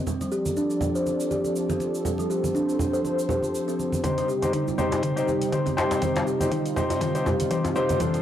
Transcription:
Already playing: C4
0.07 F3 C4 A4 D5, low conga, cabasa
0.21 G3, muted conga, cabasa
0.32 G4, cabasa
0.46 high conga, cabasa
0.57 D4, muted conga, cabasa
0.71 cabasa
0.81 high conga, low conga, cabasa
0.95 C5, cabasa
1.07 muted conga, cabasa
1.20 cabasa
1.31 G4, high conga, cabasa
1.45 muted conga, cabasa
1.56 cabasa
1.70 C4, high conga, cabasa
1.80 muted conga, cabasa
1.95 cabasa
2.05 C4 C5, low conga, cabasa
2.18 G3, muted conga, cabasa
2.30 G4, cabasa
2.44 high conga, cabasa
2.55 D4, muted conga, cabasa
2.70 cabasa
2.79 high conga, low conga, cabasa
2.93 C5, cabasa
3.05 muted conga, cabasa
3.19 cabasa
3.29 G4, low conga, cabasa
3.43 muted conga, high conga, cabasa
3.55 cabasa
3.68 C4, cabasa
3.79 muted conga, cabasa
3.92 high conga, cabasa
4.03 C2 C3 G3 C4 D#4 G4 C5, kick, closed hi-hat, mid tom, low conga, cabasa
4.18 G3, closed hi-hat, muted conga, cabasa
4.28 G4, cabasa
4.42 C4 D#4 G4 C5, closed hi-hat, high conga, cabasa
4.53 D#4, kick, closed hi-hat, mid tom, muted conga, cabasa
4.68 djembe tone, cabasa
4.78 C4 D#4 G4 C5, high conga, low conga, cabasa
4.92 C5, closed hi-hat, djembe tone, cabasa
5.03 kick, closed hi-hat, mid tom, muted conga, cabasa
5.16 C2 C4 D#4 G4 C5, closed hi-hat, cabasa
5.27 G4, high conga, cabasa
5.42 closed hi-hat, muted conga, cabasa
5.52 C4 D#4 G4 C5, kick, closed hi-hat, mid tom, cabasa
5.66 C4, closed hi-hat, high conga, cabasa
5.77 C4 D#4 G4 C5, muted conga, djembe slap, cabasa
5.91 closed hi-hat, djembe slap, djembe tone, cabasa
6.02 C2 C4 D#4 F4 G4 C5, kick, closed hi-hat, mid tom, low conga, cabasa
6.15 G3, closed hi-hat, muted conga, djembe slap, cabasa
6.27 G4, cabasa
6.40 C4 D#4 G4 C5, closed hi-hat, high conga, cabasa
6.52 D#4, kick, closed hi-hat, mid tom, muted conga, cabasa
6.66 closed hi-hat, cabasa
6.76 C4 D#4 G4 C5, kick, high conga, low conga, cabasa
6.90 C5, closed hi-hat, djembe tone, cabasa
7.01 kick, closed hi-hat, mid tom, muted conga, djembe tone, cabasa
7.15 C4 D#4 G4 C5, closed hi-hat, cabasa
7.26 G4, djembe tone, low conga, cabasa
7.40 closed hi-hat, muted conga, high conga, cabasa
7.51 C4 D#4 G4 C5, kick, closed hi-hat, mid tom, cabasa
7.65 C4, closed hi-hat, djembe tone, cabasa
7.76 C4 D#4 G4 C5, muted conga, cabasa
7.89 closed hi-hat, high conga, cabasa
8.00 A3 C4 D4 F4 A4 C5, kick, closed hi-hat, mid tom, low conga, cabasa
8.14 G3, closed hi-hat, muted conga, cabasa

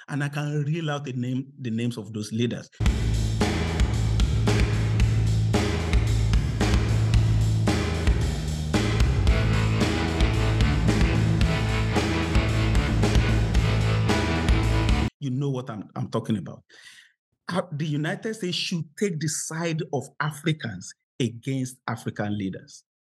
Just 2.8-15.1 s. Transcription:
2.85 A1, kick, open hi-hat
3.14 open hi-hat
3.39 E2, snare, open hi-hat
3.67 open hi-hat
3.79 A1, kick
3.94 open hi-hat
4.20 D2, kick, open hi-hat
4.33 A1
4.47 A1, snare, open hi-hat
4.59 A1, kick
4.73 A1, open hi-hat
5.00 A1, kick, open hi-hat
5.27 open hi-hat
5.53 E2, snare, open hi-hat
5.80 open hi-hat
5.93 A1, kick
6.07 open hi-hat
6.33 D2, kick, open hi-hat
6.47 A1
6.60 A1, snare, open hi-hat
6.74 A1, kick
6.89 A1, open hi-hat
7.14 A1, kick, open hi-hat
7.41 open hi-hat
7.67 E2, snare, open hi-hat
7.94 open hi-hat
8.07 A1, kick
8.21 D#2, open hi-hat
8.48 open hi-hat
8.73 A1, snare, open hi-hat
9.00 C2, kick, open hi-hat
9.14 G1
9.27 A1 A2 E3 A3, kick, open hi-hat
9.53 open hi-hat
9.80 E2 E3 B3 E4, snare, open hi-hat
10.08 open hi-hat
10.20 A1 A2 E3 A3, kick
10.33 open hi-hat
10.60 D2 D3 A3, kick, open hi-hat
10.74 A1 A2 E3
10.86 A1 A2 E3, snare, open hi-hat
11.01 A1 A2 E3, kick
11.13 A1 A2 E3, open hi-hat
11.41 A1 A2 E3 A3, kick, open hi-hat
11.69 open hi-hat
11.93 E2 E3 B3 E4, snare, open hi-hat
12.22 open hi-hat
12.35 A1 A2 E3 A3, kick
12.49 open hi-hat
12.75 D2 D3 A3, kick, open hi-hat
12.88 A1 A2 E3
13.01 A1 A2 E3, snare, open hi-hat
13.15 A1 A2 E3, kick
13.28 A1 A2 E3, open hi-hat
13.54 A1 A2 E3 A3, kick, open hi-hat
13.81 open hi-hat
14.08 E2 E3 B3 E4, snare, open hi-hat
14.35 open hi-hat
14.49 A1 A2 E3 A3, kick
14.63 open hi-hat
14.88 D2 D3 A3, kick, open hi-hat
15.01 A1 A2 E3

